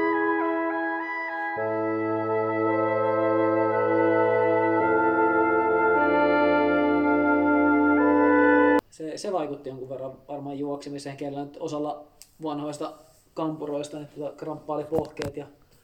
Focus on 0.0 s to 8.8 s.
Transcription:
Already playing: french horn E4, clarinet G#4, oboe B5, flute B5
0.13 oboe G#5
0.41 oboe E5
0.71 oboe G#5
1.00 oboe B5
1.29 oboe G#5
1.57 bassoon A2, french horn E4, oboe E5, flute A5
2.14 clarinet A4
2.67 clarinet C5
3.72 clarinet B4
4.81 bassoon F2, clarinet A4, oboe F5
5.96 french horn D4, clarinet D5
7.98 clarinet B4, oboe A5, flute B5

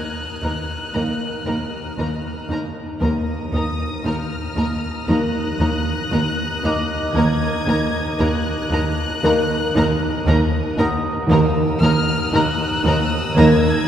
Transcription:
Already playing: cello section D#4, violin section D#6 F6 F#6
0.43 cello section D#2 D#3, double bass section D#2, viola section A#3 D#4, violin section A#4 A#5
0.94 double bass section D#2, cello section D#2 D#3, viola section A#3 D#4, french horn section A#3 A#4, violin section A#4 A#5
1.05 violin section F6
1.45 cello section D#2 D#3, double bass section D#2, viola section A#3 D#4, violin section A#4 A#5
1.98 double bass section D#2, cello section D#2 D#3, viola section A#3 D#4, violin section A#4 A#5
2.49 double bass section D#2, cello section D#2 D#4, viola section A#3 D#4, violin section A#4 A#5
3.00 cello section D#2 D#3, double bass section D#2, french horn section A#3 A#4, viola section A#3 D#4, violin section A#4 A#5 D#6 A#6
3.52 double bass section D#2, cello section D#2 D#3, viola section A#3 D#4, violin section A#4 A#5 D#6, vibraphone D#6
4.04 double bass section D#2, cello section D#2 D#4, viola section A#3 D#4, violin section A#4 A#5 F6
4.56 double bass section D#2, cello section D#2 D#3, viola section A#3 D#4, violin section A#4 A#5
5.07 double bass section D#2, cello section D#2 D#3, viola section A#3 D#4, french horn section A#3 A#4, violin section A#4 A#5 F#6
5.59 double bass section D#2, cello section D#2 D#3, viola section A#3 D#4, violin section A#4 A#5
6.11 double bass section D#2, cello section D#2 D#3, viola section A#3 D#4, violin section A#4 A#5
6.63 double bass section D#2, cello section D#2 D#4, viola section A#3 D#4, violin section A#4 A#5, vibraphone D#5 D6
7.15 double bass section D#2, cello section D#2 D#3, viola section A#3 D#4, french horn section A#3 A#4, violin section A#4 A#5 G#6
7.66 double bass section D#2, cello section D#2 D#3, viola section A#3 D#4, violin section A#4 A#5
8.18 double bass section D#2, cello section D#2 D#4, viola section A#3 D#4, violin section A#4 A#5 F#6
8.71 cello section D#2 D#3, double bass section D#2, viola section A#3 D#4, violin section A#4 A#5
9.22 double bass section D#2, cello section D#2 D#3, french horn section A#3 A#4, viola section A#3 D#4, violin section A#4 A#5
9.74 cello section D#2 D#3, double bass section D#2, viola section A#3 D#4, violin section A#4 A#5
10.26 double bass section D#2, cello section D#2 D#3, viola section A#3 D#4, violin section A#4 A#5
10.77 double bass section D#2, cello section D#2 D#4, viola section A#3 D#4, violin section A#4 A#5, vibraphone F#5 D#6
11.29 double bass section D#2, cello section D#2 D#3, french horn section A#3 A#4, viola section A#3 D#4, violin section A#4 A#5 D#6 E6
11.81 double bass section D#2, cello section D#2 D#3, viola section A#3 D#4, violin section A#4 A#5 F6
12.33 double bass section D#2, cello section D#2 D#4, viola section A#3 D#4, violin section A#4 A#5 F#6
12.84 double bass section D#2, cello section D#2 D#3, viola section A#3 D#4, violin section A#4 A#5
13.35 double bass section D#2, cello section D#2 D#3, french horn section A#3 A#4, viola section A#3 D#4, violin section A#4 A#5 G#6

